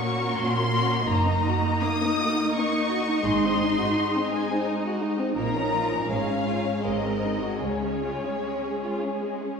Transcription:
Already playing: A#2 C#6
0.00 A#3 C#4 F#4 A#4
0.36 A#2 C6
0.71 A#3 C#4 F#4 A#4
1.07 F#1 F#2 A#3 D#4 D#5 A#5
1.26 D#4
1.46 F#4
1.65 D#4
1.82 A#3 D#6
2.03 D#4
2.20 F#4
2.37 D#4
2.55 A#3 C#6
2.73 D#4
2.89 F#4
3.08 D#4
3.24 G#1 G#2 G#3 C6
3.44 C4
3.62 D#4
3.79 F#4
3.97 D#4
4.15 C4
4.31 G#3 G#5
4.51 C4
4.67 D#4
4.84 F#4
5.01 D#4
5.19 C4
5.37 A#1 A#2 F3 A#3 A#4 A#5
5.56 C#4
5.73 F4
5.91 C#4
6.09 G#1 G#2 G#3 C#4 C#5 F5
6.28 C#4
6.46 F4
6.64 C#4
6.83 G#1 G#2 G#3 C4 A#4 D#5
7.03 C4
7.23 D#4
7.41 F#4
7.61 C#2 C#3 G#3 C#4 G#4 C#5
7.82 C#4
8.01 F4
8.22 C#4
8.42 G#3
8.63 C#4
8.82 F4
9.02 C#4
9.22 G#3
9.42 C#4

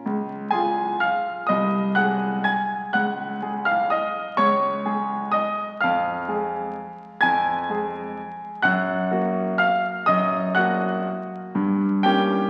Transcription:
0.06 C#2
0.51 G#3 F4 G#4 G#5
1.00 F5 F6
1.47 C2 D#5 D#6
1.95 G#3 G#4 F#5 F#6
2.44 G#5 G#6
2.93 C#2 F#5 F#6
3.42 G#3 G#4
3.65 F5 F6
3.90 D#5 D#6
4.37 C#2 C#5 C#6
4.86 G#3 G#4
5.32 D#5 D#6
5.81 F2 F5 F6
6.28 G#3 G#4
7.21 F2 G#5 G#6
7.69 G#3 G#4
8.62 F#2 F#5 F#6
9.11 A#3 F#4
9.58 F5 F6
10.06 F#2 D#5 D#6
10.55 A#3 F#4 F#5 F#6
11.55 G2
12.03 A#3 C#4 G4 G5

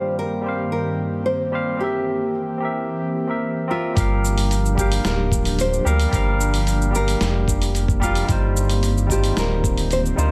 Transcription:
Already playing: G2 D#3 G3 A#3 C4 G4 C5 F5
0.19 A#4
0.42 G3 G4
0.46 C5 F5
0.72 A#4
1.26 C5
1.52 G3 G4 C5 F5
1.77 E3 C4 G4
1.82 A#4 E5
2.58 C4 G4
2.62 A#4 E5
3.27 C4 G4 A#4 E5
3.68 C4 F4 G4 A#4 E5
3.93 G1 F3 G3 A#3 D4 G4, kick, open hi-hat
3.98 A#4 F5, shaker
4.25 shaker
4.38 open hi-hat, shaker
4.51 open hi-hat, shaker
4.66 shaker
4.75 G3 G4, kick
4.79 G4 A#4 F5, shaker
4.92 open hi-hat, shaker
5.05 D1 A#4, snare, open hi-hat, shaker
5.32 kick, shaker
5.45 open hi-hat, shaker
5.59 C5, open hi-hat, shaker
5.73 shaker
5.84 D2 G3 G4 A#4 F5, shaker
6.00 open hi-hat, shaker
6.09 G1 G3 G4, kick, open hi-hat
6.13 A#4 F5, shaker
6.41 shaker
6.54 open hi-hat, shaker
6.67 open hi-hat, shaker
6.82 shaker
6.91 G3 G4
6.95 A#4 F5, shaker
7.08 open hi-hat, shaker
7.21 F1, snare, open hi-hat, shaker
7.48 kick, shaker
7.62 open hi-hat, shaker
7.75 open hi-hat, shaker
7.88 kick, shaker
8.00 G3 F4 G4 A#4 F5, kick, shaker
8.15 open hi-hat, shaker
8.25 G1 G3 D#4, kick, open hi-hat
8.29 D#3 C4 F4 C5, shaker
8.57 shaker
8.70 open hi-hat, shaker
8.83 open hi-hat, shaker
8.98 shaker
9.07 G3 D#4, kick
9.11 F4 G4 C5, shaker
9.24 open hi-hat, shaker
9.37 D1 A#4, snare, open hi-hat, shaker
9.64 kick, shaker
9.78 open hi-hat, shaker
9.91 C5, open hi-hat, shaker
10.06 shaker
10.16 D2 G3 D#4 F4 A#4 C5, shaker

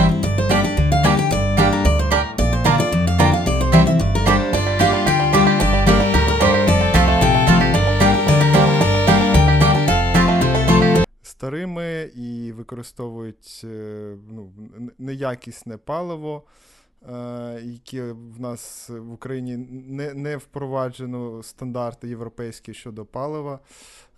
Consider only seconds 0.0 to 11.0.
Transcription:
Already playing: G2
0.09 C4 E4
0.23 G1 G2 D5
0.38 C5
0.49 G3 A#3 D4 G4 D5 G5
0.63 D4 G4 D5
0.77 D2 D3
0.92 F5
1.03 G3 A#3 D4 G4 D5 G5
1.17 D4 G4 G5
1.31 G1 G2 D5
1.57 G3 A#3 D4 G4 D5 G5
1.73 A#4
1.85 D2 G2 D5
1.99 C5
2.11 A2 G3 A#3 D4 G4 A#4 D5 G5
2.38 A#1 A#2 D5
2.53 C5
2.64 D3 A#3 D4 F4 D5 A#5
2.78 D4 F4 D5
2.92 F2
3.07 F5
3.18 D3 A#3 D4 F4 D5 G5 A#5
3.32 D4 F4 F5
3.46 C2 C3 D5
3.61 C5
3.72 E3 G3 C4 E4 C5 G5
3.86 C4 E4 E5
3.99 G1 G2 D5
4.15 A#4
4.26 G3 A#3 D4 G4 C5 D5 G5
4.53 G1 G2 D4 F4 D5
4.67 G3
4.79 G3 A#3 D4 G4 D5 F5 G5
4.93 G3
5.06 D2 D3 G4 G5
5.20 G3
5.33 G3 A#3 D4 G4 D5 G5
5.47 G4
5.60 G1 G2 D4 G4 D5
5.73 G3
5.86 G3 A#3 D4 G4 A#4 D5 G5
6.00 G3 G4
6.14 D2 A2 G4 A#4
6.27 G3 A#4
6.40 G2 A#3 D4 G4 C5 D5 G5
6.54 G4
6.67 F1 F2 F3 A4 D5
6.81 C4
6.94 C2 F3 A3 C4 F4 G4 C5 F5 A5
7.08 A3
7.21 A#1 C3 F4 G5
7.34 A3
7.46 A1 F3 A3 C4 F4 C5 F5 A5
7.60 C4 F4 G4
7.74 G1 G2 D4 A#4 D5
7.87 D4
8.00 G3 A#3 D4 G4 D5 G5
8.14 D4 G4
8.27 D2 D3 G3 D5
8.40 G4 A#4
8.53 G3 A#3 D4 G4 C5 D5 G5
8.67 D4
8.81 G1 G2 D4 D5
8.94 D4
9.07 G3 A#3 D4 G4 D5 F5 G5
9.21 D4
9.34 D2 D3 G3 G5
9.48 G4
9.60 G3 A#3 D4 G4 D5 G5
9.74 D4 G4
9.88 F1 F2 F3 A4 F5
10.14 F3 A3 C4 F4 G4 C5 F5 A5
10.28 A3
10.41 C2 C3 F4 A4 C5
10.55 A3 A4
10.68 F3 A3 C4 F4 C5 A5
10.82 G4
10.95 F1 F2 C4 C5

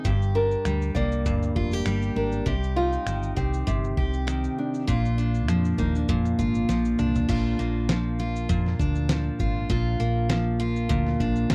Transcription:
Already playing: C3 D#3 C4 D#4
0.05 G1 G2 G4, kick, shaker
0.22 shaker
0.35 D4 A#4
0.51 shaker
0.65 D2 G3, finger snap, shaker
0.82 shaker
0.95 C2 A#3 D5, kick, shaker
1.12 shaker
1.26 D2 G2, kick, shaker
1.43 shaker
1.56 F1 F4, kick
1.72 G4, shaker
1.85 G1 G3, finger snap, shaker
2.02 shaker
2.16 G#1 D4 A#4
2.32 shaker
2.46 C2 C3 G4, kick, shaker
2.63 shaker
2.76 D#4 F4
2.93 shaker
3.06 G1 D#3, finger snap, shaker
3.23 shaker
3.36 C2 C4 G4, kick, shaker
3.54 shaker
3.67 G1 C3, kick, shaker
3.84 shaker
3.97 C2 G4, kick
4.13 shaker
4.27 D#3, finger snap, shaker
4.44 shaker
4.58 D4
4.74 shaker
4.87 A#1 A#2 F4, kick, shaker
5.05 shaker
5.18 D4, shaker
5.34 shaker
5.48 F2 F3, finger snap, shaker
5.65 shaker
5.78 D#2 A#3 D#4, kick, shaker
5.95 D4, shaker
6.08 F2 A#2, kick, shaker
6.25 finger snap, shaker
6.39 G#1 F4, kick, shaker
6.55 shaker
6.69 A#1 F3, snare, shaker
6.85 shaker
6.99 C2 D4, mid tom, shaker
7.15 floor tom, shaker
7.29 A#1 A#2 F4, kick, crash, shaker
7.59 A#1 A#3, shaker
7.89 F3, snare, shaker
8.19 F4, shaker
8.36 shaker
8.49 F2 A#2, kick, shaker
8.66 snare
8.79 D2 D4, kick, shaker
8.95 shaker
9.09 F3, snare, shaker
9.39 G#1 F4, kick, shaker
9.69 A#1 A#2 F4, kick, shaker
10.00 A#1 A#3, shaker
10.29 F3, snare, shaker
10.60 F4, shaker
10.76 shaker
10.89 D2 A#2, kick, shaker
11.07 snare
11.20 A#1 D4, kick, shaker
11.36 shaker
11.50 A#1 F3, snare, shaker

